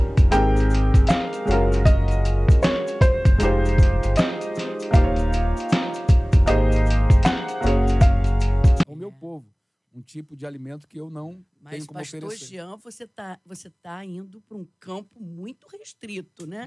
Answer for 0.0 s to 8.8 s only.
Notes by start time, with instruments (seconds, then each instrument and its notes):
Already playing: felt piano G3 C#4 D#4 F4 A#4
0.17 sub bass F1, kick, closed hi-hat, shaker
0.31 sub bass G#1, felt piano G#3 C4 D#4 G4 A#4 G5, closed hi-hat, shaker
0.56 closed hi-hat, shaker
0.70 shaker
0.74 closed hi-hat
0.94 sub bass G1, kick, closed hi-hat, shaker
1.07 felt piano F5, snare, closed hi-hat, shaker
1.33 closed hi-hat, shaker
1.45 sub bass F#1, felt piano G#3 C#4 F4, shaker
1.50 felt piano F#4 A#4, closed hi-hat
1.72 closed hi-hat, shaker
1.85 felt piano D#5, kick, closed hi-hat, shaker
2.08 closed hi-hat, shaker
2.25 closed hi-hat, shaker
2.48 kick, closed hi-hat, shaker
2.63 felt piano C#5, snare, closed hi-hat, shaker
2.87 closed hi-hat, shaker
3.01 felt piano C5, kick, closed hi-hat, shaker
3.25 sub bass F#1, kick, closed hi-hat, shaker
3.38 sub bass F1, felt piano G#3 D#4 F4, closed hi-hat, shaker
3.43 felt piano G4 C5
3.65 closed hi-hat, shaker
3.78 kick, shaker
3.83 closed hi-hat
4.03 sub bass G1, closed hi-hat, shaker
4.16 felt piano D#5, snare, closed hi-hat, shaker
4.41 closed hi-hat, shaker
4.55 snare, shaker
4.59 closed hi-hat
4.80 closed hi-hat, shaker
4.91 sub bass D#1, felt piano A#3 D#4 F4 F5, kick, shaker
4.95 felt piano G4 C5, closed hi-hat
5.04 felt piano C#5
5.16 closed hi-hat, shaker
5.33 closed hi-hat, shaker
5.57 closed hi-hat, shaker
5.69 snare, closed hi-hat, shaker
5.94 closed hi-hat, shaker
6.09 kick, closed hi-hat, shaker
6.32 sub bass F1, kick, closed hi-hat, shaker
6.46 sub bass G#1, felt piano A#3 D#4 G4 G#4 C5 D#5, closed hi-hat, shaker
6.72 shaker
6.76 closed hi-hat
6.86 shaker
6.90 closed hi-hat
7.10 sub bass G1, kick, closed hi-hat, shaker
7.23 felt piano F#5, snare, closed hi-hat, shaker
7.48 closed hi-hat, shaker
7.61 sub bass F#1, felt piano A#3 C#4 F#4, shaker
7.65 felt piano G#4 C#5, closed hi-hat
7.87 closed hi-hat, shaker
8.01 felt piano F5, kick, closed hi-hat, shaker
8.24 closed hi-hat, shaker
8.40 closed hi-hat, shaker
8.64 kick, closed hi-hat, shaker
8.77 snare, closed hi-hat, shaker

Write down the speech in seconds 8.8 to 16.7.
ao meu é. povo, um tipo de alimento que eu não Mas, tenho como pastor oferecer. Jean, você está você tá indo para um campo muito restrito, né?